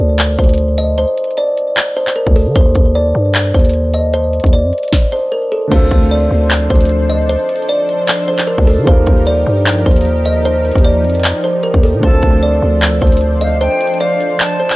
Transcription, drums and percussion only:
0.19 clap loud
0.19 closed hi-hat medium
0.39 kick loud
0.39 closed hi-hat medium
0.44 closed hi-hat medium
0.49 closed hi-hat medium
0.54 closed hi-hat medium
0.58 closed hi-hat medium
0.78 closed hi-hat medium
0.98 closed hi-hat medium
1.18 closed hi-hat medium
1.24 closed hi-hat medium
1.31 closed hi-hat soft
1.37 closed hi-hat medium
1.57 closed hi-hat medium
1.77 clap loud
1.77 closed hi-hat medium
2.07 clap medium
2.16 closed hi-hat medium
2.27 kick loud
2.36 open hi-hat medium
2.56 kick loud
2.56 closed hi-hat medium
2.75 kick loud
2.75 closed hi-hat medium
3.35 clap loud
3.35 closed hi-hat medium
3.54 kick loud
3.54 closed hi-hat medium
3.60 closed hi-hat medium
3.65 closed hi-hat medium
3.69 closed hi-hat medium
3.74 closed hi-hat medium
3.94 closed hi-hat medium
4.14 closed hi-hat medium
4.33 closed hi-hat soft
4.40 kick loud
4.40 closed hi-hat medium
4.46 closed hi-hat medium
4.53 closed hi-hat medium
4.73 closed hi-hat soft
4.78 closed hi-hat medium
4.83 closed hi-hat medium
4.88 closed hi-hat medium
4.93 kick loud
4.93 snare medium
5.72 kick loud
5.72 closed hi-hat medium
5.72 crash loud
5.91 kick loud
5.91 closed hi-hat medium
6.51 clap loud
6.51 closed hi-hat medium
6.70 kick loud
6.70 closed hi-hat medium
6.76 closed hi-hat medium
6.81 closed hi-hat medium
6.85 closed hi-hat medium
6.89 closed hi-hat medium
7.10 closed hi-hat medium
7.29 closed hi-hat medium
7.49 closed hi-hat medium
7.56 closed hi-hat medium
7.62 closed hi-hat soft
7.69 closed hi-hat medium
7.89 closed hi-hat medium
8.08 clap loud
8.08 closed hi-hat medium
8.39 clap medium
8.47 closed hi-hat medium
8.58 kick loud
8.67 open hi-hat medium
8.87 kick loud
8.87 closed hi-hat medium
9.07 kick loud
9.07 closed hi-hat medium
9.66 clap loud
9.66 closed hi-hat medium
9.86 kick loud
9.86 closed hi-hat medium
9.91 closed hi-hat medium
9.96 closed hi-hat medium
10.01 closed hi-hat medium
10.05 closed hi-hat medium
10.25 closed hi-hat medium
10.45 closed hi-hat medium
10.65 closed hi-hat soft
10.72 kick loud
10.72 closed hi-hat medium
10.78 closed hi-hat medium
10.85 closed hi-hat medium
11.04 closed hi-hat soft
11.10 closed hi-hat medium
11.15 closed hi-hat medium
11.20 closed hi-hat medium
11.24 clap loud
11.24 closed hi-hat medium
11.63 closed hi-hat medium
11.74 kick loud
11.83 open hi-hat medium
12.03 kick loud
12.03 closed hi-hat medium
12.22 kick loud
12.22 closed hi-hat medium
12.82 clap loud
12.82 closed hi-hat medium
13.02 kick loud
13.02 closed hi-hat medium
13.07 closed hi-hat medium
13.12 closed hi-hat medium
13.17 closed hi-hat medium
13.21 closed hi-hat medium
13.41 closed hi-hat medium
13.61 closed hi-hat medium
13.81 closed hi-hat medium
13.87 closed hi-hat medium
13.94 closed hi-hat soft
14.00 closed hi-hat medium
14.21 closed hi-hat medium
14.40 clap loud
14.40 closed hi-hat medium
14.70 clap medium

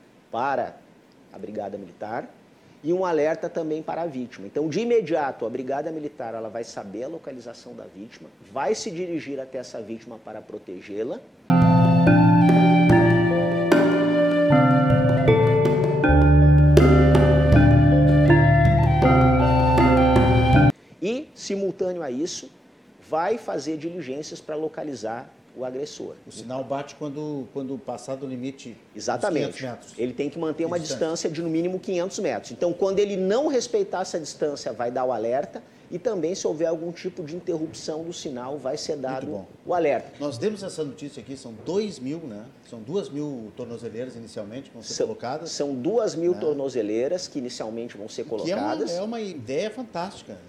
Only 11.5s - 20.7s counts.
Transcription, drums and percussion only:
11.62 kendang low medium
11.85 kendang slap soft
12.07 kendang low medium
12.49 kendang high medium
12.89 kendang high soft
12.89 kendang low medium
13.10 kendang slap soft
13.52 kendang slap soft
13.72 kendang high medium
13.92 kendang slap soft
14.31 kendang slap soft
14.71 kendang slap soft
14.90 kendang low medium
15.09 kendang slap soft
15.28 kendang low medium
15.47 kendang slap soft
15.65 kendang high medium
15.84 kendang slap soft
16.21 kendang slap soft
16.58 kendang slap soft
16.77 kendang high medium
17.15 kendang high medium
17.15 kendang low medium
17.52 kendang low medium
17.71 kendang slap soft
18.09 kendang slap soft
18.28 kendang low medium
18.65 kendang low medium
18.83 kendang slap soft
19.02 kendang high medium
19.21 kendang slap soft
19.60 kendang slap soft
19.78 kendang high medium
19.97 kendang slap soft
20.16 kendang high medium
20.16 kendang low medium
20.53 kendang low medium

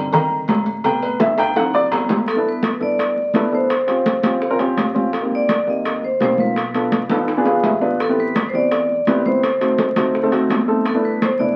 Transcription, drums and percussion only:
0.13 cowbell loud
0.13 high conga soft
0.13 low conga medium
0.13 low agogo loud
0.31 high conga soft
0.48 cowbell medium
0.48 high conga medium
0.48 low timbale medium
0.48 low agogo medium
0.66 cowbell medium
0.66 high conga soft
0.84 cowbell loud
0.84 high conga soft
0.84 low agogo loud
1.02 high conga soft
1.02 low agogo medium
1.20 cowbell medium
1.20 high bongo loud
1.20 high conga medium
1.20 high timbale medium
1.38 cowbell medium
1.38 high bongo medium
1.38 high conga soft
1.38 high timbale medium
1.38 low agogo loud
1.56 cowbell loud
1.56 high bongo medium
1.56 high conga soft
1.56 high timbale medium
1.56 low agogo medium
1.73 high conga soft
1.73 low timbale medium
1.92 cowbell medium
1.92 high conga soft
1.92 low timbale loud
1.92 low agogo loud
2.09 low bongo loud
2.09 high conga medium
2.09 low timbale medium
2.28 high bongo medium
2.28 high conga soft
2.28 high timbale medium
2.45 high bongo soft
2.45 high conga soft
2.63 high bongo medium
2.63 high conga medium
2.63 high timbale medium
2.63 low timbale medium
2.81 high bongo soft
2.81 high conga soft
2.98 high bongo medium
2.98 high conga soft
2.98 high timbale medium
3.16 high bongo soft
3.16 high conga soft
3.34 high bongo soft
3.34 low bongo medium
3.34 high conga medium
3.34 high timbale medium
3.34 low timbale medium
3.70 high bongo medium
3.70 high conga soft
3.70 high timbale medium
3.88 high bongo soft
3.88 high conga soft
3.88 high timbale medium
4.06 high bongo medium
4.06 high conga medium
4.06 high timbale medium
4.06 low timbale medium
4.23 high bongo soft
4.23 high conga medium
4.23 high timbale medium
4.42 high bongo medium
4.42 high conga soft
4.59 high bongo soft
4.59 high conga soft
4.59 high timbale medium
4.77 high bongo soft
4.77 low bongo medium
4.77 high conga medium
4.77 high timbale medium
4.77 low timbale medium
4.96 high conga medium
5.13 high bongo medium
5.13 high conga soft
5.13 high timbale medium
5.31 high bongo soft
5.31 high conga soft
5.49 high bongo soft
5.49 high conga medium
5.49 high timbale medium
5.49 low timbale medium
5.67 high bongo soft
5.67 high conga soft
5.85 high bongo medium
5.85 high conga soft
5.85 high timbale medium
6.03 high bongo soft
6.03 high conga soft
6.20 high bongo soft
6.20 low bongo medium
6.20 high conga medium
6.20 high timbale medium
6.20 low timbale medium
6.38 high conga medium
6.56 high bongo medium
6.56 high conga soft
6.56 high timbale medium
6.74 high bongo soft
6.74 high conga soft
6.74 high timbale medium
6.92 high bongo medium
6.92 high conga medium
6.92 high timbale medium
6.92 low timbale medium
7.09 high bongo soft
7.09 high conga medium
7.09 high timbale medium
7.28 high bongo medium
7.28 high conga soft
7.28 high timbale medium
7.45 high bongo soft
7.45 high conga soft
7.45 low timbale medium
7.63 high bongo soft
7.63 low bongo medium
7.63 high conga medium
7.63 low timbale medium
7.81 low timbale medium
8.00 high bongo medium
8.00 high conga soft
8.00 high timbale medium
8.18 high bongo soft
8.18 high conga soft
8.35 high bongo medium
8.35 high conga medium
8.35 high timbale medium
8.35 low timbale medium
8.53 high bongo soft
8.53 high conga soft
8.71 high bongo medium
8.71 high conga soft
8.71 high timbale medium
8.89 high bongo soft
8.89 high conga soft
9.07 high bongo soft
9.07 low bongo medium
9.07 high conga medium
9.07 high timbale medium
9.07 low timbale medium
9.26 high conga medium
9.43 high bongo medium
9.43 high conga soft
9.43 high timbale medium
9.61 high bongo soft
9.61 high conga soft
9.61 high timbale medium
9.78 high bongo medium
9.78 high conga medium
9.78 high timbale medium
9.78 low timbale medium
9.96 high conga medium
9.96 high timbale medium
10.14 high bongo medium
10.14 high conga soft
10.32 high bongo soft
10.32 high conga soft
10.32 high timbale medium
10.50 high bongo soft
10.50 low bongo medium
10.50 high conga medium
10.50 high timbale medium
10.50 low timbale medium
10.85 high bongo medium
10.85 high conga soft
10.85 high timbale medium
11.04 high bongo soft
11.04 high conga soft
11.22 high bongo medium
11.22 high conga medium
11.22 high timbale medium
11.22 low timbale medium
11.40 high bongo soft
11.40 high conga soft

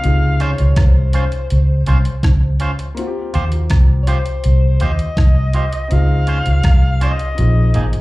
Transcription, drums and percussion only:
0.04 closed hi-hat medium
0.40 closed hi-hat medium
0.58 closed hi-hat soft
0.76 kick loud
0.76 cross-stick loud
0.76 closed hi-hat medium
1.13 closed hi-hat medium
1.32 closed hi-hat soft
1.50 closed hi-hat medium
1.86 closed hi-hat medium
2.05 closed hi-hat medium
2.23 kick loud
2.23 cross-stick loud
2.23 closed hi-hat medium
2.60 closed hi-hat medium
2.79 closed hi-hat medium
2.97 closed hi-hat loud
3.34 closed hi-hat medium
3.52 closed hi-hat medium
3.70 kick loud
3.70 cross-stick loud
3.70 closed hi-hat medium
4.07 closed hi-hat medium
4.26 closed hi-hat soft
4.44 closed hi-hat medium
4.80 closed hi-hat medium
4.99 closed hi-hat medium
5.17 kick loud
5.17 cross-stick loud
5.17 closed hi-hat medium
5.53 closed hi-hat medium
5.73 closed hi-hat medium
5.91 closed hi-hat medium
6.27 closed hi-hat medium
6.46 closed hi-hat medium
6.63 kick loud
6.63 cross-stick loud
6.63 closed hi-hat medium
7.01 closed hi-hat medium
7.19 closed hi-hat soft
7.38 closed hi-hat medium
7.74 closed hi-hat medium
7.93 closed hi-hat medium

